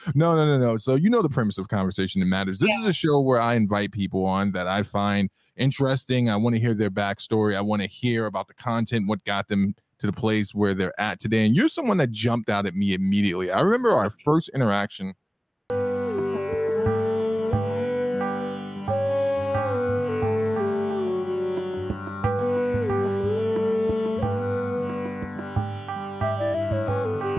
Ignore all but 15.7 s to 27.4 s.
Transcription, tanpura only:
15.70 19.36 G2 soft
15.70 16.17 D3 medium
15.70 16.78 G3 medium
16.18 17.52 D3 medium
16.78 17.37 G3 medium
17.37 18.13 G3 medium
17.52 19.96 D3 medium
18.13 18.75 G3 medium
18.75 20.55 G3 medium
19.36 21.76 G2 medium
19.96 22.36 D3 medium
20.55 21.18 G3 soft
21.18 22.97 G3 medium
21.76 24.15 G2 medium
22.36 24.75 D3 medium
22.97 23.57 G3 medium
23.57 25.35 G3 medium
24.15 26.51 G2 medium
24.76 27.12 D3 medium
25.35 25.95 G3 medium
25.95 27.38 G3 medium
26.52 27.38 G2 medium
27.13 27.38 D3 medium

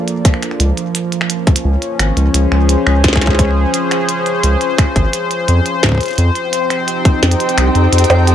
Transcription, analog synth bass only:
0.60 0.72 C#2 loud
1.64 1.77 C#2 medium
1.99 2.11 G#1 medium
2.17 2.29 C#2 loud
2.34 2.46 C#2 medium
2.52 2.76 C#2 medium
2.87 3.65 C#2 medium
4.43 4.56 C#2 medium
4.96 5.08 G#1 loud
5.48 5.60 F2 medium
6.18 6.30 F2 loud
7.23 7.35 F2 medium
7.57 7.70 C2 medium
7.75 7.87 F2 loud
7.92 8.04 F2 medium
8.10 8.34 F2 medium

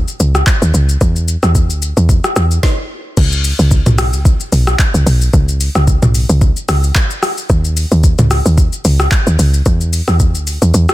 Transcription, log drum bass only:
0.20 0.43 C#2 medium
0.62 0.72 D#2 loud
0.74 0.97 C#2 medium
1.01 1.37 E2 loud
1.43 1.71 E2 loud
1.70 1.93 D2 loud
1.97 2.20 E2 medium
2.36 2.59 E2 medium
3.17 3.53 C#2 loud
3.59 3.82 C#2 loud
3.86 4.15 B1 medium
4.13 4.36 C#2 medium
4.52 4.75 B1 medium
4.94 5.05 C#2 medium
5.06 5.29 B1 loud
5.34 5.69 C#2 loud
5.75 5.98 C#2 loud
6.02 6.25 B1 medium
6.29 6.52 C#2 loud
6.69 6.92 C#2 medium
7.50 7.85 D#2 loud
7.92 8.15 D#2 loud
8.19 8.42 C#2 medium
8.46 8.69 D#2 loud
8.85 9.08 C#2 loud
9.27 9.37 D#2 loud
9.39 9.62 C#2 medium
9.66 10.02 E2 loud
10.08 10.36 E2 loud
10.35 10.58 D2 medium
10.62 10.72 E2 medium
10.74 10.87 E2 loud

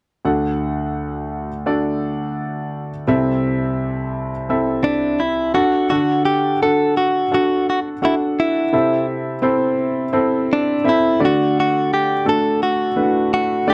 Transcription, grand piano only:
0.25 3.04 D2 medium
0.25 3.04 D3 medium
0.25 1.48 D4 medium
0.25 1.48 F#4 medium
0.25 1.48 A4 medium
0.25 1.48 F#5 medium
1.66 2.89 D4 medium
1.66 2.90 F#4 medium
1.66 2.89 A4 medium
1.66 2.90 D5 medium
3.07 5.51 C2 medium
3.07 5.51 C3 medium
3.07 4.31 C4 medium
3.07 4.31 E4 medium
3.07 4.31 A4 medium
3.07 4.31 E5 medium
4.49 5.55 C4 medium
4.49 5.55 E4 medium
4.49 5.53 A4 medium
4.49 5.56 E5 medium
5.54 5.86 D4 medium
5.54 5.85 F#4 medium
5.54 5.86 A4 medium
5.54 5.86 F#5 medium
5.90 6.93 D3 medium
5.90 6.52 D4 medium
5.90 6.52 F#4 medium
5.90 6.53 A4 medium
5.90 6.53 F#5 medium
6.62 7.23 D4 medium
6.62 7.23 F#4 medium
6.62 7.23 A4 medium
6.62 7.24 F#5 medium
7.31 7.93 D4 medium
7.31 7.93 F#4 medium
7.31 7.93 A4 medium
7.31 7.94 F#5 medium
8.02 8.64 D4 medium
8.02 8.64 F#4 medium
8.02 8.64 A4 medium
8.02 8.64 F#5 medium
8.73 9.75 C3 medium
8.73 9.34 C4 medium
8.73 9.35 E4 medium
8.73 9.35 A4 medium
8.73 9.35 E5 medium
9.42 10.04 C4 medium
9.42 10.05 E4 medium
9.42 10.05 A4 medium
9.42 10.05 C5 medium
10.13 10.75 C4 medium
10.13 10.75 E4 medium
10.13 10.76 A4 medium
10.13 10.75 C5 medium
10.84 11.20 C4 medium
10.84 11.20 E4 medium
10.84 11.20 A4 medium
10.84 11.20 E5 medium
11.20 12.22 D3 medium
11.20 12.12 A3 medium
11.20 12.12 D4 medium
11.20 12.13 F#4 medium
11.20 12.13 D5 medium
12.25 12.88 A3 medium
12.25 12.88 D4 medium
12.25 12.87 F#4 medium
12.25 12.88 A4 medium
12.96 13.58 A3 medium
12.96 13.58 D4 medium
12.96 13.03 E4 soft
12.96 13.58 B4 medium
13.03 13.62 F#4 medium
13.67 13.73 A3 medium
13.67 13.73 D4 medium
13.67 13.73 D5 medium
13.67 13.73 F#5 medium

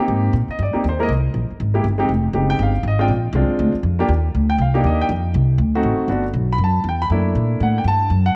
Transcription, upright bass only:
0.08 0.33 G#2 medium
0.33 0.47 A#2 medium
0.48 muted upright bass stroke soft
0.59 0.72 G2 medium
0.75 muted upright bass stroke soft
0.84 1.08 D#2 medium
1.09 1.33 C2 medium
1.34 1.48 A#1 medium
1.50 muted upright bass stroke soft
1.60 1.83 G#1 medium
1.84 2.08 G1 medium
2.09 2.33 F1 medium
2.33 2.58 F#1 medium
2.59 2.83 G1 medium
2.83 3.08 G#1 medium
3.08 3.32 A#1 medium
3.33 3.47 C2 medium
3.49 muted upright bass stroke soft
3.59 3.73 D2 medium
3.74 muted upright bass stroke soft
3.83 4.08 F2 medium
4.09 4.33 D#2 medium
4.35 4.58 D2 medium
4.58 4.83 C2 medium
4.84 5.08 D#2 medium
5.09 5.34 F2 medium
5.34 5.58 C2 medium
5.58 5.83 D2 medium
5.83 5.97 A1 medium
5.98 muted upright bass stroke soft
6.08 6.33 G1 medium
6.34 6.58 B1 medium
6.58 6.83 F#2 medium
6.84 7.09 E2 medium
7.10 7.34 F#2 medium
7.35 7.59 A#2 medium
7.60 7.84 A2 medium
7.84 8.09 G2 medium
8.10 8.34 F#2 medium

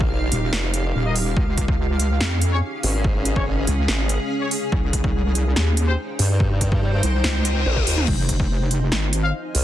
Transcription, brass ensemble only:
1.05 1.13 D#4 medium
1.05 1.13 A#4 medium
1.05 1.13 D#5 medium
2.52 2.60 C#4 medium
2.52 2.60 G#4 medium
2.52 2.60 C#5 loud
3.36 3.43 C#4 medium
3.36 3.43 G#4 medium
3.36 3.43 C#5 medium
4.41 4.48 C#4 medium
4.41 4.48 G#4 medium
4.41 4.48 C#5 medium
5.88 5.95 C4 loud
5.88 5.95 G4 medium
5.88 5.95 C5 loud
9.24 9.31 F4 medium
9.24 9.31 C5 medium
9.24 9.31 F5 loud

